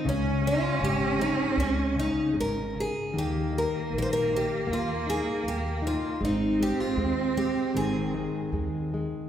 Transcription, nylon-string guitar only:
\new Staff \with { instrumentName = "Nylon-string guitar" } { \clef bass \time 2/4 \key aes \major \tempo 4 = 78 des8 aes8 des8 aes8 | aes8 des8 aes8 des8 | ees8 ees'8 bes8 ees'8 | bes8 ees'8 bes8 ees'8 |
aes8 aes8 aes8 aes8 | ees8 aes8 aes8 aes8 | }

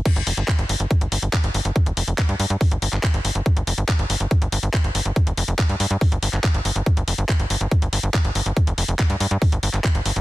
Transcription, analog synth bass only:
\new Staff \with { instrumentName = "Analog synth bass" } { \clef bass \time 4/4 \tempo 4 = 141 r16 g,,16 f,,16 g,,16 r16 g,,16 g,,16 g,,16 r16 g,,16 g,,16 g,,16 r16 g,,16 g,,16 g,,16 | r16 f,,16 f,,16 f,,16 r16 g,16 g,16 g,16 r16 g,,16 g,,16 g,,16 r16 g,,16 g,,16 g,,16 | r16 g,,16 f,,16 g,,16 r16 g,,16 g,,16 g,,16 r16 g,,16 g,,16 g,,16 r16 g,,16 g,,16 g,,16 | r16 f,,16 f,,16 f,,16 r16 g,16 g,16 g,16 r16 g,,16 g,,16 g,,16 r16 g,,16 g,,16 g,,16 |
r16 g,,16 f,,16 g,,16 r16 g,,16 g,,16 g,,16 r16 g,,16 g,,16 g,,16 r16 g,,16 g,,16 g,,16 | r16 f,,16 f,,16 f,,16 r16 g,16 g,16 g,16 r16 g,,16 g,,16 g,,16 r16 g,,16 g,,16 g,,16 | }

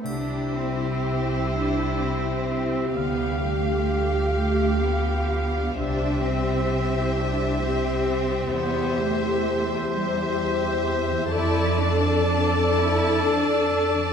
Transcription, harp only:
\new Staff \with { instrumentName = "Harp" } { \time 6/8 \key c \major \tempo 4. = 42 << { c16 g16 c'16 e'16 g'16 e'16 g'16 e'16 g'16 e'16 c'16 g16 | d16 d'16 g16 f'16 g'16 f'16 g'16 f'16 g'16 f'16 g16 d'16 | c16 g16 c'16 e'16 g'16 e'16 g'16 e'16 g'16 e'16 c'16 g16 | e,16 e16 c'16 e'16 g'16 e'16 g'16 e'16 g'16 e'16 c'16 e16 |
\key d \dorian f,16 f16 a16 d'16 a'16 d'16 a'16 d'16 a'16 d'16 a16 f16 | } \\ { <c' e'>2. | r2. | r2. | r2. |
r2. | } >> }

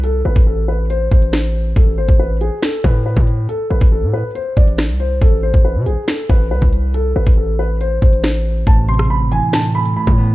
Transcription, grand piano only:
\new Staff \with { instrumentName = "Grand piano" } { \time 4/4 \key a \minor \tempo 4 = 139 a'8 b'8 a'8 b'8 c''8 c''4. | a'8 c''8 b'8 gis'8 a'8 b'8 b'4 | a'8 b'8 a'8 b'8 c''8 d''4 c''8 | a'8 c''8 b'8 gis'8 r8 b'8 b'4 |
a'8 b'8 a'8 b'8 c''8 c''4. | a''8 c'''8 b''8 gis''8 a''8 b''8 b''4 | }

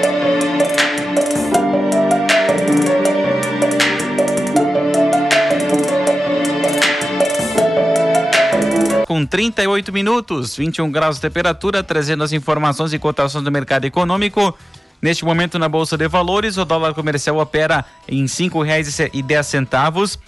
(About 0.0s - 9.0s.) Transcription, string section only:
\new Staff \with { instrumentName = "String section" } { \time 4/4 \key d \minor \tempo 4 = 159 << { a'1 | d'1~ | d'1 | a'1~ |
a'1~ | a'1 | } \\ { <d d' f'>1 | <g g' bes'>1~ | <g g' bes'>1 | <d d' f'>1~ |
<d d' f'>1 | <cis e'>1 | } >> }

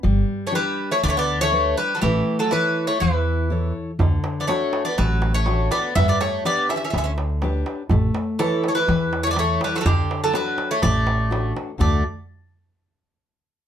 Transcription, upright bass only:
\new Staff \with { instrumentName = "Upright bass" } { \clef bass \time 4/4 \key d \major \tempo 4 = 123 g,,8 r4. d,2 | a,,8 r4. e,2 | d,8 r4. a,,2 | g,,8 r4. d,2 |
a,,8 r4. e,2 | d,8 r4. a,,2 | d,8 r2. r8 | }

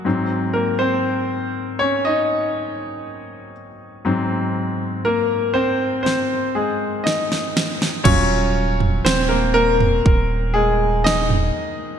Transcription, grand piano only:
<<
  \new Staff \with { instrumentName = "Grand piano" } { \time 4/4 \key aes \mixolydian \tempo 4 = 60 r8 <bes bes'>16 <c' c''>4 <des' des''>16 <ees' ees''>4. r8 | r4 <bes bes'>8 <c' c''>8 <c' c''>8 <aes aes'>8 <ees' ees''>4 | des''4 <c' c''>16 <bes bes'>16 <bes bes'>4 <aes aes'>8 <ees' ees''>4 | }
  \new Staff \with { instrumentName = "Grand piano" } { \clef bass \time 4/4 \key aes \mixolydian <aes, ges c'>8 r2. r8 | <aes, ges c'>1 | <ges des' f'>1 | }
>>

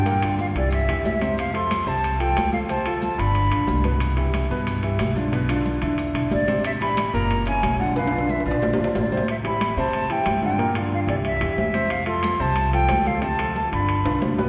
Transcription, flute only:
\new Staff \with { instrumentName = "Flute" } { \time 4/4 \key a \minor \tempo 4 = 182 g''4 f''8 d''8 e''4 e''4 | f''8 c'''4 a''4 g''4 f''8 | a''4 a''8 b''2 r8 | r1 |
r2. d''4 | e''8 b''4 bes''4 gis''4 fis''8 | f''4 e''8 d''4. d''4 | e''8 b''4 a''4 g''4 g''8~ |
g''4 f''8 d''8 e''4 e''4 | f''8 c'''4 a''4 g''4 f''8 | a''4 a''8 b''2 r8 | }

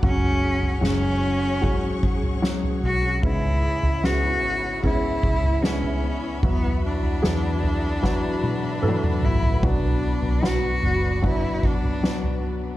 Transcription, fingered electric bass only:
\new Staff \with { instrumentName = "Fingered electric bass" } { \clef bass \time 4/4 \key cis \phrygian \tempo 4 = 75 fis,,4 fis,,2~ fis,,8 b,,8 | cis,8. cis,8. gis,,4 cis,4. | e,4 e,2~ e,8 a,,8 | b,,8. b,,8. fis,,4 b,,4. | }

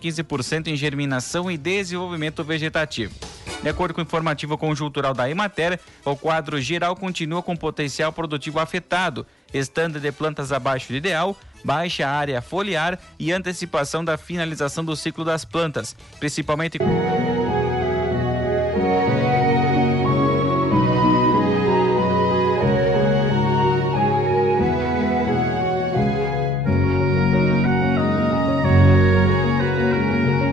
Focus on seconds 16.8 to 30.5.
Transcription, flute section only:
\new Staff \with { instrumentName = "Flute section" } { \time 3/4 \key cis \dorian \tempo 4 = 92 fis''8. ais''16 gis''16 fis''16 e''8 dis''4 | fis''2 cis'''4 | b''4. ais''8 b''4 | cis''4 ais''4 gis''4 |
fis''2 eis''4 | \key fis \major r2. | r2. | }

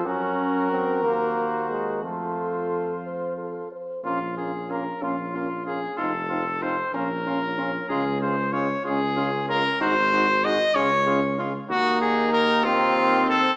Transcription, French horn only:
\new Staff \with { instrumentName = "French horn" } { \time 6/8 \key bes \minor \tempo 4. = 62 bes'2. | a'4. c''8 a'8 c''8 | des'8 des'8 des'8 des'8 des'8 des'8 | ees'8 ees'8 ees'8 des'8 des'8 des'8 |
des'8 des'8 des'8 des'8 des'8 des'8 | ees'8 ees'8 ees'8 des'8 des'8 des'8 | bes4. c'4. | }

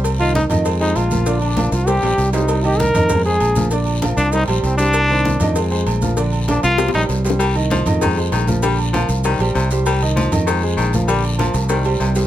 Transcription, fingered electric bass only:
\new Staff \with { instrumentName = "Fingered electric bass" } { \clef bass \time 4/4 \key c \minor \tempo 4 = 195 c,4. f,4. bes,,4~ | bes,,4. c,4 bes,,8 c,4~ | c,4. f,4. bes,,4~ | bes,,4. c,4 bes,,8 c,4~ |
c,4. f,4. bes,,4~ | bes,,4. c,4 bes,,8 c,4~ | c,4. f,4. bes,,4~ | bes,,4. c,4 bes,,8 c,4~ |
c,4. f,4. bes,,4~ | bes,,4. c,4. c,4 | }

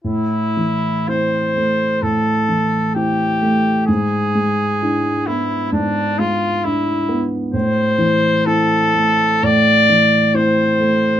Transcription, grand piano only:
\new Staff \with { instrumentName = "Grand piano" } { \time 4/4 \key a \minor \tempo 4 = 65 a,8 e8 <c' e'>8 a8 a,8 e8 <c' e'>8 a8 | gis,8 gis8 <d' e'>8 b8 gis,8 gis8 <d' e'>8 b8 | a,8 e8 <c' e'>8 a8 a,8 e8 <c' e'>8 a8 | }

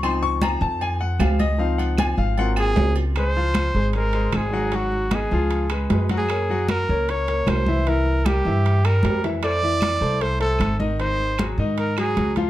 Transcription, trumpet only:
\new Staff \with { instrumentName = "Trumpet" } { \time 4/4 \key des \major \tempo 4 = 153 r1 | r2 r8 aes'4 r8 | c''2 bes'4 aes'4 | ges'4 aes'4. r8 \tuplet 3/2 { r4 aes'8~ } |
aes'4 bes'4 des''4 c''4 | bes'4 g'4. bes'4 r8 | d''2 c''8 a'4 r8 | c''4. r8 bes'8 aes'4 r8 | }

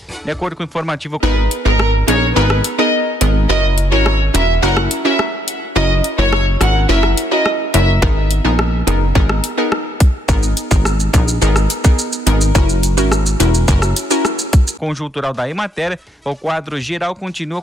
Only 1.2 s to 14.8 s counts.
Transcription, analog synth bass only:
\new Staff \with { instrumentName = "Analog synth bass" } { \clef bass \time 4/4 \key gis \minor \tempo 4 = 106 gis,,8 r16 gis,,8. ais,,8 gis,,8 r4 gis,,8 | fis,,8. gis,,8. e,,8 fis,,8 r4. | fis,,8 r16 fis,,8. gis,,8 fis,,8 r4 fis,,8 | gis,,8. ais,,8. fis,,8 gis,,8 r4. |
gis,,8 r16 gis,,8. ais,,8 gis,,8 r4 gis,,8 | fis,,8. gis,,8. e,,8 fis,,8 r4. | }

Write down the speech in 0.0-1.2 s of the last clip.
De acordo com o informativo